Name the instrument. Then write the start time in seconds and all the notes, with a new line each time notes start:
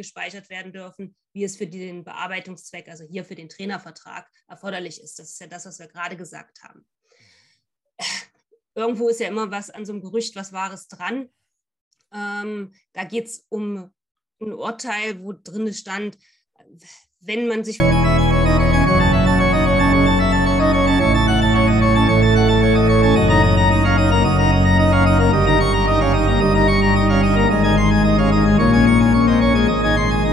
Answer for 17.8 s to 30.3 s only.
pipe organ
Already playing: E1 E2
17.91 G#5
18.04 E5
18.18 G#5
18.32 C#5
18.45 D#4 D#5
18.59 C#5
18.72 C#4 G#5
18.86 F#1 F#2 C#5
18.99 A5
19.13 E5
19.26 A5
19.40 C#5
19.53 D#4 D#5
19.66 C#5
19.79 C#4 A5
19.93 C#3 C#5
20.06 A5
20.19 E5
20.32 A5
20.46 C#5
20.59 D#4 D#5
20.73 C#5
20.87 C#4 A5
21.00 A1 A2 C#5
21.14 A5
21.27 F#5
21.41 A5
21.55 C#5
21.67 D#5
21.82 C#5
21.95 C#4 A5
22.08 A1 A2 C#5
22.22 A5
22.35 F#5
22.48 A5
22.62 C#5
22.75 D#5
22.89 C#5
23.02 C#4 A5
23.15 F#1 F#2 D#5
23.29 D#4 A#5
23.43 D#5
23.57 A#5
23.71 D#4 D#5
23.84 C#4 F5
23.98 D#4 D#5
24.11 A#3 A#5
24.24 F#1 F#2 D#5
24.38 D#4 A#5
24.51 D#5
24.65 A#5
24.79 D#4 D#5
24.92 C#4 F5
25.06 D#4 D#5
25.19 A#3 A#5
25.33 G1 G2 D#5
25.46 D#4 A#5
25.60 C#6
25.73 A#5
25.87 D#4 D#5
26.01 C#4 F5
26.13 D#4 D#5
26.27 A#3 A#5
26.40 G1 G2 D#5
26.54 D#4 A#5
26.67 C#6
26.82 A#5
26.95 D#4 D#5
27.09 C#4 F5
27.23 D#4 D#5
27.36 A#3 A#5
27.50 G#1 G#2 D#5
27.64 D#4 G#5
27.77 C6
27.91 G#5
28.04 D#4 D#5
28.18 C#4 F5
28.32 D#4 D#5
28.45 G#3 G#5
28.59 A#1 A#2 C#5
28.73 C#4 G#5
28.86 C#6
29.00 G#5
29.13 C#4 C#5
29.27 C4 D#5
29.41 C#4 C#5
29.54 G#3 G#5
29.68 G#1 G#2 D#5
29.83 D#4 G#5
29.96 C6
30.10 G#5
30.24 D#4 D#5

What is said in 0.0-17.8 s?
gespeichert werden dürfen, wie es für den Bearbeitungszweck, also hier für den Trainervertrag, erforderlich ist. Das ist ja das, was wir gerade gesagt haben. Irgendwo ist ja immer was an so einem Gerücht, was Wahres dran. Ähm, da geht es um ein Urteil, wo drin stand, wenn man sich